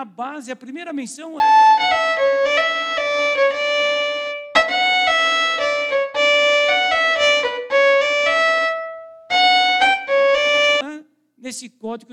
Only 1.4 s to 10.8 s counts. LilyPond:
\new Staff \with { instrumentName = "Fiddle" } { \time 2/4 \key d \major \tempo 4 = 115 a''8. fis''16 e''8 cis''8 | d''16 e''8. d''8. cis''16 | d''4. r8 | e''16 fis''8. e''4 |
d''8 cis''8 d''4 | fis''8 e''8 d''8 b'8 | cis''8 d''8 e''8. r16 | r4 fis''4 |
g''8 cis''8 d''4 | }